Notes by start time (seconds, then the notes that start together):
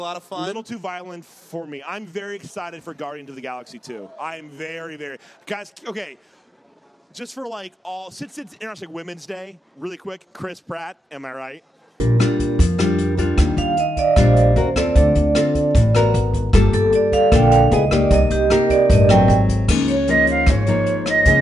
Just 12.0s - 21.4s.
Already playing: A#2 G3 D4 F4
12.00 A#1, closed hi-hat
12.19 G3 D4 F4, cross-stick, closed hi-hat
12.39 kick, closed hi-hat
12.59 F2 F3, kick, closed hi-hat
12.78 G3 D4 F4, cross-stick, closed hi-hat
12.98 closed hi-hat
13.17 G3 D4 F4, kick, closed hi-hat
13.37 D#2 D#3, kick, cross-stick, closed hi-hat
13.57 D#2 F5, closed hi-hat
13.77 D#5, closed hi-hat
13.97 D5, kick, closed hi-hat
14.16 A#1 A#2 G3 D4 F4 C5, kick, cross-stick, closed hi-hat
14.36 closed hi-hat
14.56 D#2 C#4 F#4 A#4, closed hi-hat
14.76 C4 F4 A4 D5, kick, cross-stick, closed hi-hat
14.95 D2 D3, kick, closed hi-hat
15.15 D2, closed hi-hat
15.35 C4 F4 A4, cross-stick, closed hi-hat
15.55 kick, closed hi-hat
15.75 A1 A2, kick, closed hi-hat
15.95 B3 F#4 A#4, cross-stick, closed hi-hat
16.14 G#1, closed hi-hat
16.34 kick, closed hi-hat
16.53 G1 G3 A#3 F4 A4, kick, cross-stick, closed hi-hat
16.73 G1 A4, closed hi-hat
16.92 D5, closed hi-hat
17.12 F5, kick, closed hi-hat
17.32 A#1 D3 A#3 F4 A4 G5, kick, cross-stick, closed hi-hat
17.52 F5, closed hi-hat
17.71 C#2 B3 E4 G#4 D#5, closed hi-hat
17.91 A#3 D#4 G4 D5, kick, cross-stick, closed hi-hat
18.11 C2 C3 D#5, kick, closed hi-hat
18.30 C2 G4, closed hi-hat
18.50 A#3 D#4 G4 A#4, cross-stick, closed hi-hat
18.70 D5, kick, closed hi-hat
18.90 A1 G2 D#5, kick, closed hi-hat
19.09 F#3 A3 C4 G5, cross-stick, closed hi-hat
19.28 G#1, closed hi-hat
19.49 kick, closed hi-hat
19.68 C#2 C#3 F3 A#3 D#4, kick, cross-stick, crash
19.88 C#5, closed hi-hat
20.08 F3 A#3 D#4 D#5, closed hi-hat
20.27 F5, closed hi-hat
20.46 G#1 G#2 C#5, kick, cross-stick, closed hi-hat
20.67 F3 A#3 D#4, closed hi-hat
20.86 closed hi-hat
21.06 D#5, cross-stick, closed hi-hat
21.25 C#2 C#3 F3 A#3 D#4, kick, closed hi-hat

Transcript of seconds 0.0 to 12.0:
a lot of A fun. little too violent for me. I'm very excited for Guardians of the Galaxy 2. I am very, very guys. Okay, just for like all since it's International Women's Day, really quick. Chris Pratt, am I right?